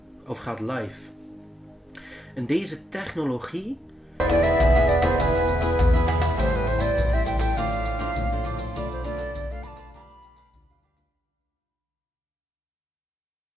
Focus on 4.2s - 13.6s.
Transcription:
Already playing: fingered electric bass E1, nylon-string guitar E3, trombone B3
4.30 nylon-string guitar B3 E4 G#4, flute D5, muted cavaquinho stroke, pandeiro, tamborim
4.43 cavaquinho G#4 B4 E5, flute E5, pandeiro, maracas
4.60 fingered electric bass E1, nylon-string guitar B2, cavaquinho E4 G#4 B4 E5, pandeiro, tamborim, maracas, surdo
4.75 nylon-string guitar B3 E4 G#4, cavaquinho G#4 B4 E5, pandeiro, tamborim, maracas
4.88 flute D5, muted cavaquinho stroke, pandeiro
5.02 fingered electric bass E1, nylon-string guitar B3 E4 G#4, cavaquinho G#4 B4 E5, flute C5, pandeiro, tamborim, maracas
5.19 fingered electric bass E1, nylon-string guitar E3 B3 E4 G#4, cavaquinho E4 G#4 B4 E5, flute B4, pandeiro, tamborim, maracas, surdo
5.35 fingered electric bass E1, cavaquinho G#4 B4 E5, pandeiro, maracas
5.49 pandeiro, maracas
5.61 nylon-string guitar B3 E4 G#4, cavaquinho G#4 B4 E5, pandeiro, maracas
5.79 fingered electric bass E2, nylon-string guitar B2, pandeiro, tamborim, maracas, surdo
5.94 nylon-string guitar B3 E4 G#4, cavaquinho G#4 B4 E5, pandeiro, maracas
6.06 cavaquinho E4 G#4 B4 E5, pandeiro, tamborim
6.20 cavaquinho G#4 B4 E5, pandeiro, tamborim, maracas
6.37 fingered electric bass A1, nylon-string guitar A2 G3 C4 E4, cavaquinho A4 C5 E5 G5, flute C5, pandeiro, maracas, surdo
6.54 flute B4, pandeiro, maracas
6.66 cavaquinho A4 C5 E5 G5, flute C5, pandeiro
6.78 nylon-string guitar G3 C4 E4, cavaquinho C5 E5 G5, flute D5, pandeiro, maracas
6.97 fingered electric bass A1, nylon-string guitar E3, pandeiro, maracas, surdo
7.13 nylon-string guitar G3 C4 E4, cavaquinho C5 E5 G5, flute E5, pandeiro, maracas
7.25 fingered electric bass A1, cavaquinho A4 C5 E5 G5, flute G5, pandeiro, maracas, surdo
7.39 cavaquinho A4 C5 E5 G5, flute G5, pandeiro, maracas
7.57 fingered electric bass A1, nylon-string guitar A2 F3 C4 D4, cavaquinho F4 A4 C5 D5, flute F5, pandeiro, maracas, surdo
7.72 pandeiro, maracas
7.85 cavaquinho F4 A4 C5 D5, pandeiro, maracas
7.99 nylon-string guitar F3 C4 D4, cavaquinho F4 A4 C5 D5, pandeiro, maracas
8.16 fingered electric bass A#1, nylon-string guitar A2, pandeiro, maracas, surdo
8.32 nylon-string guitar F3 C4 D4, cavaquinho A4 C5 D5, pandeiro, maracas
8.44 cavaquinho F4 A4 C5 D5, pandeiro
8.58 cavaquinho A4 C5 D5, pandeiro, maracas
8.75 fingered electric bass B1, nylon-string guitar B2 A3 D4 F4, cavaquinho F4 A4 B4 D5, flute D5, pandeiro, maracas, surdo
8.92 flute C5, pandeiro, maracas
9.04 nylon-string guitar A3 D4 F4, cavaquinho F4 A4 B4 D5, flute D5, pandeiro
9.17 cavaquinho A4 B4 D5, pandeiro, maracas
9.35 fingered electric bass B1, nylon-string guitar B2, pandeiro, maracas, surdo
9.50 nylon-string guitar A3 D4 F4, cavaquinho A4 B4 D5, flute F5, pandeiro, maracas
9.63 fingered electric bass B1, cavaquinho F4 A4 B4 D5, flute B5, pandeiro, maracas, surdo
9.68 flute A5
9.77 cavaquinho F4 A4 B4 D5, pandeiro, maracas
9.94 fingered electric bass B1, nylon-string guitar B2 G3 D4 F4, cavaquinho D4 G4 B4 F5, flute B5, pandeiro, maracas, surdo
10.11 pandeiro, maracas
10.22 cavaquinho D4 G4 B4 F5, pandeiro, maracas
10.36 cavaquinho D4 G4 B4 F5, pandeiro, maracas
10.53 fingered electric bass D2, nylon-string guitar B2 G3 D4 F4, pandeiro, maracas, surdo
10.70 nylon-string guitar G3 D4 F4, cavaquinho G4 B4 F5, pandeiro, maracas
10.83 cavaquinho D4 G4 B4 F5, pandeiro
10.97 nylon-string guitar G3 D4 F4, cavaquinho G4 B4 F5, pandeiro, maracas

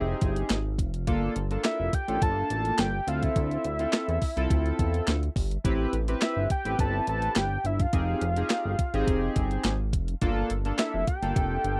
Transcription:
Already playing: analog synth bass F1, analog polysynth C4 D#4 G4 G#4
0.00 analog synth lead E5
0.21 analog synth bass G1, kick, closed hi-hat
0.36 closed hi-hat
0.50 analog synth bass G#1, snare, clap, closed hi-hat
0.79 analog synth bass F1, kick, closed hi-hat
0.94 closed hi-hat
1.07 analog synth bass G1, analog polysynth A#3 D4 F4 A4, kick, closed hi-hat
1.36 analog synth bass G1, closed hi-hat
1.51 analog polysynth A#3 D4 F4 A4, closed hi-hat
1.64 analog synth lead E5, snare, clap, closed hi-hat
1.80 analog synth bass F1
1.93 analog synth lead G5, kick, closed hi-hat
2.08 analog synth bass A1, analog polysynth A3 D4 F4 A4, closed hi-hat
2.14 analog polysynth A#3
2.22 analog synth bass G1, analog synth lead A5, kick, closed hi-hat
2.50 analog synth bass A1, analog synth lead A5, closed hi-hat
2.65 closed hi-hat
2.78 analog synth bass G1, analog synth lead G5, snare, clap, closed hi-hat
3.07 analog synth bass D2, analog polysynth C4 E4 F4 A4, analog synth lead F5, closed hi-hat
3.23 analog synth lead E5, kick, closed hi-hat
3.36 analog synth bass D2, kick, closed hi-hat
3.51 closed hi-hat
3.64 analog synth bass D2, closed hi-hat
3.79 analog polysynth C4 E4 F4 A4, closed hi-hat
3.93 snare, clap, closed hi-hat
4.08 analog synth bass E2, closed hi-hat
4.22 kick, open hi-hat
4.36 analog synth bass C2, analog polysynth C4 E4 F4 A4, closed hi-hat
4.50 analog synth bass D2, kick, closed hi-hat
4.66 closed hi-hat
4.79 analog synth bass E2, kick, closed hi-hat
4.94 closed hi-hat
5.07 analog synth bass D2, snare, clap, closed hi-hat
5.23 closed hi-hat
5.36 analog synth bass G1, kick, open hi-hat
5.51 closed hi-hat
5.64 analog synth bass A1, analog polysynth C4 E4 G4 B4, kick, closed hi-hat
5.93 analog synth bass A1, closed hi-hat
6.08 analog polysynth C4 E4 G4 B4, closed hi-hat
6.21 analog synth lead E5, snare, clap, closed hi-hat
6.37 analog synth bass G1
6.50 analog synth lead G5, kick, closed hi-hat
6.65 analog synth bass A1, analog polysynth C4 E4 G4 B4, closed hi-hat
6.79 analog synth bass G1, analog synth lead A5, kick, closed hi-hat
7.07 analog synth bass A1, analog synth lead A5, closed hi-hat
7.22 closed hi-hat
7.35 analog synth bass G1, analog synth lead G5, snare, clap, closed hi-hat
7.64 analog synth bass G1, analog synth lead E5, closed hi-hat
7.79 analog synth lead F5, kick, closed hi-hat
7.93 analog synth bass F1, analog polysynth C4 D#4 G4 G#4, kick, closed hi-hat
8.21 analog synth bass F1, closed hi-hat
8.36 analog polysynth C4 D#4 G4 G#4, closed hi-hat
8.50 snare, clap, closed hi-hat
8.65 analog synth bass G1
8.79 kick, closed hi-hat
8.94 analog synth bass G#1, analog polysynth C4 D#4 G4 G#4, closed hi-hat
9.07 analog synth bass F1, kick, closed hi-hat
9.36 analog synth bass G1, kick, closed hi-hat
9.51 closed hi-hat
9.64 analog synth bass G#1, snare, clap, closed hi-hat
9.93 analog synth bass F1, kick, closed hi-hat
10.08 closed hi-hat
10.21 analog synth bass G1, analog polysynth A#3 D4 F4 A4, kick, closed hi-hat
10.50 analog synth bass G1, closed hi-hat
10.65 analog polysynth A#3 D4 F4 A4, closed hi-hat
10.78 analog synth lead E5, snare, clap, closed hi-hat
10.94 analog synth bass F1
11.07 analog synth lead G5, kick, closed hi-hat
11.22 analog synth bass G1, analog polysynth A#3 D4 F4 A4, closed hi-hat
11.36 analog synth bass F1, kick, closed hi-hat
11.64 analog synth bass G1, closed hi-hat

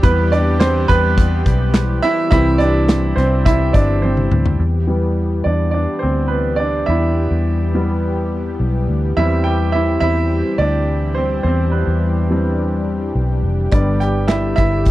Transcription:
Already playing: analog synth pad G4
0.02 fingered electric bass E2, analog synth pad E3 G3 B3, grand piano E3 G3 B3 B4, kick, closed hi-hat
0.32 grand piano D4 D5, closed hi-hat
0.60 grand piano C4 C5, snare, clap, closed hi-hat
0.88 fingered electric bass E2, grand piano B3 B4, kick, snare, closed hi-hat
1.18 kick, closed hi-hat
1.46 fingered electric bass B1, kick, closed hi-hat
1.74 snare, clap, closed hi-hat
2.02 grand piano E4 E5, closed hi-hat
2.31 fingered electric bass C2, grand piano E3 G3 C4 E4 E5, analog synth pad G3 C4, kick, closed hi-hat
2.58 grand piano D4 D5, closed hi-hat
2.89 snare, clap, closed hi-hat
3.16 fingered electric bass C2, grand piano C4 C5, snare, closed hi-hat
3.45 grand piano E4 E5, kick, closed hi-hat
3.73 fingered electric bass G1, grand piano D4 D5, kick, closed hi-hat
4.02 grand piano C4 C5, high tom
4.17 mid tom
4.31 fingered electric bass D2, mid tom
4.46 floor tom
4.59 fingered electric bass E2, analog synth pad E3 G3 B3 G4
4.87 grand piano E3 G3 B3
5.44 fingered electric bass E2, grand piano D4 D5
5.71 grand piano D4 D5
5.99 grand piano C4 C5
6.03 fingered electric bass D2
6.28 grand piano B3 B4
6.56 grand piano D4 D5
6.86 fingered electric bass E2, grand piano E4 E5
7.31 fingered electric bass E2
7.75 grand piano E3 G3 B3
8.60 fingered electric bass B1
8.88 fingered electric bass D2
9.16 fingered electric bass E2, analog synth pad E3 C4, grand piano E3 G3 C4 E4 E5
9.44 grand piano G4 G5
9.72 grand piano E4 E5
10.00 fingered electric bass E2, grand piano E4 E5
10.58 fingered electric bass D2, grand piano D4 D5
11.15 grand piano C4 C5
11.43 fingered electric bass E2, grand piano C4 C5, analog synth pad D4
11.71 grand piano B3 B4
11.87 fingered electric bass E2
12.30 grand piano E3 G3 C4
13.15 fingered electric bass B1
13.43 fingered electric bass F1
13.72 fingered electric bass G1, grand piano D3 G3 B3 D4 D5, analog synth pad D3 B3, kick, closed hi-hat
14.00 grand piano G4 G5, closed hi-hat
14.28 grand piano E4 E5, snare, clap, closed hi-hat
14.56 fingered electric bass G1, grand piano E4 E5, kick, snare, closed hi-hat
14.85 kick, closed hi-hat

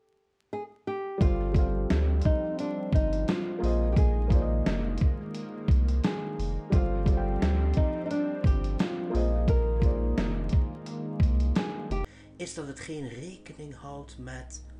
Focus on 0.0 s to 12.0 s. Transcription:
0.53 nylon-string guitar G#4
0.87 nylon-string guitar G4
1.18 sub bass G1, analog synth pad F3 G3 C4, felt piano G3 G4 A4, nylon-string guitar F4, kick, closed hi-hat
1.23 felt piano C5 F5
1.52 felt piano G3 G4 A4, kick, closed hi-hat
1.57 felt piano C5 F5
1.90 sub bass D2, snare, closed hi-hat
2.22 nylon-string guitar D#4, kick, closed hi-hat
2.59 nylon-string guitar D4, closed hi-hat
2.92 sub bass G1, nylon-string guitar D#4, kick, closed hi-hat
3.13 closed hi-hat
3.28 nylon-string guitar F4, snare, closed hi-hat
3.59 sub bass A#1, analog synth pad D#3 G#3 A#3, felt piano A#3 F4 G#4
3.64 felt piano C5 D#5, open hi-hat
3.92 nylon-string guitar G4
3.97 nylon-string guitar G#4, kick, closed hi-hat
4.28 felt piano A#3 F4 G#4, kick, closed hi-hat
4.33 felt piano C5 D5
4.41 felt piano D#5
4.66 sub bass F1, snare, closed hi-hat
4.98 kick, closed hi-hat
5.35 closed hi-hat
5.68 sub bass C2, kick, closed hi-hat
5.88 closed hi-hat
6.04 nylon-string guitar G#4, snare, closed hi-hat
6.38 sub bass F1, open hi-hat
6.70 sub bass G1, analog synth pad F3 G3 C4, felt piano G3 G4 A4, nylon-string guitar F4, kick, closed hi-hat
6.75 felt piano C5 F5
7.04 felt piano G3 G4 A4, kick, closed hi-hat
7.09 felt piano C5 F5
7.17 felt piano G5
7.42 sub bass D2, snare, closed hi-hat
7.74 nylon-string guitar D#4, kick, closed hi-hat
8.06 nylon-string guitar D#4
8.11 nylon-string guitar D4, closed hi-hat
8.44 sub bass G1, nylon-string guitar G4, kick, closed hi-hat
8.64 closed hi-hat
8.79 nylon-string guitar F4, snare, closed hi-hat
9.10 sub bass A#1, analog synth pad D#3 G#3 A#3, felt piano A#3 F4 G#4
9.15 felt piano C5 D#5, open hi-hat
9.48 nylon-string guitar A#4, kick, closed hi-hat
9.80 felt piano A#3 F4 G#4, kick, closed hi-hat
9.84 felt piano C5 D5
10.17 sub bass F1, snare, closed hi-hat
10.49 kick, closed hi-hat
10.86 closed hi-hat
11.20 sub bass C2, kick, closed hi-hat
11.40 closed hi-hat
11.55 nylon-string guitar G#4, snare, closed hi-hat
11.90 sub bass F1, nylon-string guitar G4, closed hi-hat

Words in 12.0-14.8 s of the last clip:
is dat het geen rekening houdt met